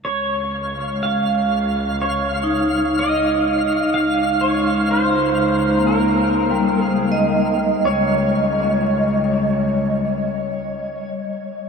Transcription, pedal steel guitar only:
0.05 1.02 C#5 medium
1.03 2.03 F5 medium
2.02 3.00 C#5 medium
2.99 3.94 D#5 medium
3.94 4.43 F5 medium
4.41 4.90 C#5 medium
4.91 5.90 C5 medium
5.87 6.83 A#4 medium
6.83 7.30 G#4 medium
7.85 11.10 C#5 medium

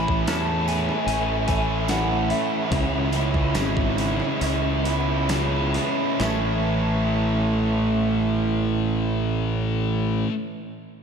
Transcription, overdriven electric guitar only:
0.00 0.27 A2 loud
0.00 0.27 E3 loud
0.00 0.27 A3 medium
0.00 0.29 C#4 medium
0.00 0.30 E4 medium
0.27 1.88 E3 medium
0.27 1.49 A3 medium
0.27 1.49 C#4 medium
0.27 1.47 E4 medium
1.48 1.88 A3 medium
1.48 1.90 C#4 medium
1.48 1.91 E4 medium
1.89 2.72 E3 medium
1.89 2.31 A3 medium
1.89 2.30 C#4 medium
1.89 2.29 E4 medium
2.29 2.70 A3 medium
2.29 2.73 C#4 medium
2.29 2.74 E4 medium
2.71 3.55 C#3 loud
2.71 3.53 E3 loud
2.71 3.14 G#3 loud
2.71 3.13 C#4 loud
2.71 3.12 E4 loud
3.13 3.55 G#3 medium
3.13 3.55 C#4 medium
3.13 3.56 E4 medium
3.54 5.28 E3 medium
3.54 4.86 G#3 medium
3.54 4.84 C#4 medium
3.54 4.83 E4 medium
4.84 5.30 G#3 medium
4.84 5.31 C#4 medium
4.84 5.32 E4 medium
5.30 6.18 E3 medium
5.30 5.76 G#3 medium
5.30 5.75 C#4 medium
5.30 5.73 E4 medium
5.75 6.19 G#3 medium
5.75 6.19 C#4 medium
5.75 6.18 E4 medium
6.21 10.28 A2 loud
6.21 10.29 E3 loud
6.21 10.30 A3 medium
6.21 10.31 C#4 loud
6.25 10.32 A4 loud

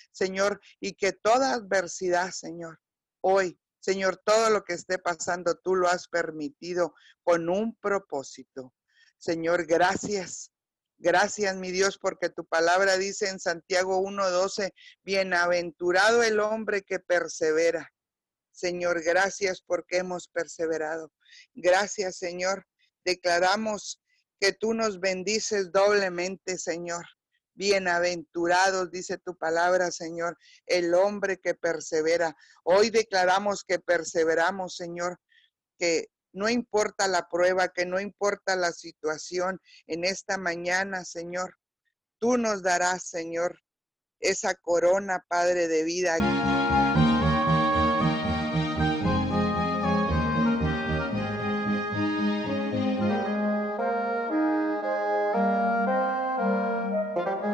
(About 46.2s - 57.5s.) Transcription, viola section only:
46.20 46.42 C#4 soft
46.43 46.68 C#4 soft
46.69 46.95 C#4 soft
46.96 47.20 A#3 medium
47.22 47.46 A#3 soft
47.47 47.72 A#3 soft
47.73 47.99 A#3 soft
48.00 48.24 A#3 soft
48.26 48.50 A#3 soft
48.52 48.77 A#3 soft
48.78 49.03 A#3 soft
49.04 49.28 G#3 soft
49.30 49.55 G#3 soft
49.56 49.81 G#3 soft
49.82 50.08 G#3 soft
50.08 50.34 A#3 soft
50.35 50.60 A#3 soft
50.61 50.86 A#3 soft
50.87 51.13 A#3 soft
51.13 51.39 G#3 soft
51.40 51.65 G#3 soft
51.66 51.92 G#3 soft
51.93 52.18 G#3 soft
52.20 52.45 G#3 soft
52.46 52.72 G#3 soft
52.73 52.99 G#3 soft
53.00 53.25 G#3 soft

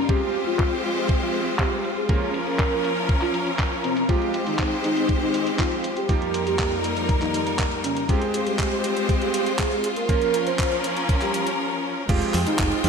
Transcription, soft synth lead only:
0.09 0.37 G4 loud
0.47 0.75 F4 loud
0.84 1.12 F4 medium
1.22 1.50 F4 medium
1.59 1.87 G4 medium
1.97 2.34 G#4 medium
2.47 2.75 A#4 medium
3.22 3.50 F4 medium
3.84 4.03 C4 medium
4.09 4.38 F4 loud
4.47 4.75 D#4 medium
4.84 5.13 D#4 medium
5.22 5.50 D#4 medium
5.59 5.88 F4 medium
5.97 6.34 G4 medium
6.47 6.75 G4 loud
7.21 7.50 D#4 medium
7.84 8.03 C#4 medium
8.09 8.37 G#4 loud
8.46 8.75 G4 medium
8.84 9.12 G4 loud
9.22 9.50 G4 loud
9.59 9.87 G#4 loud
9.96 10.34 A#4 medium
10.47 10.75 C5 loud
11.22 11.50 G4 loud
12.09 12.38 F4 loud
12.47 12.75 D#4 loud
12.84 12.89 D#4 loud

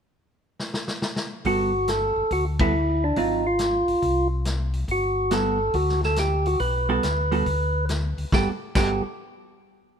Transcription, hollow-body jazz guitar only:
1.46 1.71 G3 soft
1.46 1.71 B3 soft
1.46 1.71 F#4 soft
1.46 1.72 A4 medium
2.60 2.73 G3 soft
2.60 2.73 B3 soft
2.60 2.73 F#4 medium
2.60 2.73 A4 medium
3.17 3.42 F#3 soft
3.17 3.43 C4 soft
3.17 3.43 F4 soft
5.31 5.57 G3 medium
5.31 5.57 B3 medium
5.31 5.57 F#4 medium
5.31 5.58 A4 medium
6.89 7.02 G3 medium
6.89 7.02 B3 medium
6.89 7.02 F#4 medium
6.89 7.02 A4 medium
7.32 7.45 G3 medium
7.32 7.45 B3 medium
7.32 7.45 F#4 medium
7.32 7.45 A4 medium
8.33 8.50 G3 medium
8.33 8.50 B3 medium
8.33 8.50 F#4 medium
8.33 8.50 A4 medium
8.76 9.01 G3 soft
8.76 9.02 B3 medium
8.76 9.02 F#4 medium
8.76 9.02 A4 medium

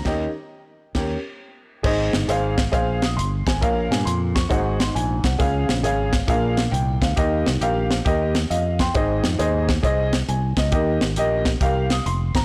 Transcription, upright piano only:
0.05 0.26 D#3 loud
0.05 0.25 C#4 medium
0.05 0.26 G4 loud
0.05 0.26 A#4 medium
0.05 0.26 D#5 medium
0.95 1.15 C#4 medium
0.95 1.15 G4 medium
0.95 1.15 A#4 medium
1.83 2.54 G#2 medium
1.83 2.13 G#4 medium
1.83 2.14 C5 medium
1.83 2.14 D#5 loud
2.28 2.58 G#4 medium
2.28 2.59 C5 medium
2.28 2.59 F5 loud
2.72 3.02 G#4 medium
2.72 3.02 C5 medium
2.72 3.03 F5 loud
3.03 3.17 D#6 medium
3.17 3.45 C6 medium
3.47 3.89 G#5 medium
3.61 4.32 A#2 medium
3.61 3.91 A#4 loud
3.61 3.92 C#5 medium
3.61 3.92 F5 loud
3.91 4.06 G#5 medium
4.05 4.34 C6 medium
4.35 4.78 C#6 medium
4.49 5.20 G#2 medium
4.49 4.80 D#4 loud
4.49 4.80 F#4 medium
4.49 4.80 G#4 medium
4.49 4.80 C5 medium
4.49 4.80 F#5 loud
4.80 4.95 C6 medium
4.95 5.23 G#5 medium
5.25 5.67 F#5 medium
5.39 6.10 C#3 medium
5.39 5.69 G#4 loud
5.39 5.69 C#5 medium
5.39 5.70 F5 loud
5.83 6.13 G#4 loud
5.83 6.14 C#5 medium
5.83 6.14 F5 medium
6.27 6.98 A#2 medium
6.27 6.58 D4 medium
6.27 6.58 F4 medium
6.27 6.58 G#4 medium
6.27 6.58 A#4 medium
6.27 6.59 F5 loud
6.72 7.00 G5 medium
7.02 7.44 F5 medium
7.16 7.87 D#3 medium
7.16 7.46 G4 medium
7.16 7.47 A#4 medium
7.16 7.47 D#5 loud
7.61 7.91 G4 medium
7.61 7.91 A#4 medium
7.61 7.92 F5 loud
8.05 8.35 G4 loud
8.05 8.35 A#4 medium
8.05 8.36 D#5 loud
8.50 8.78 D#5 medium
8.50 8.78 F5 medium
8.80 9.22 G5 medium
8.80 8.94 C6 medium
8.94 9.65 G#2 medium
8.94 9.24 G#4 medium
8.94 9.25 C5 medium
8.94 9.25 D#5 loud
9.39 9.69 G#4 medium
9.39 9.69 C5 medium
9.39 9.70 D#5 medium
9.83 10.13 G#4 medium
9.83 10.13 C5 medium
9.83 10.14 D#5 loud
10.29 10.56 G#5 medium
10.58 10.72 D#5 medium
10.72 11.42 D#3 medium
10.72 11.02 G4 medium
10.72 11.02 A#4 medium
10.72 11.03 D#5 loud
11.17 11.47 G4 medium
11.17 11.47 A#4 medium
11.17 11.48 D#5 loud
11.61 11.91 G4 medium
11.61 11.91 A#4 medium
11.61 11.92 F5 loud
11.91 12.05 D#6 medium
12.06 12.34 C6 medium
12.35 12.44 A#5 medium

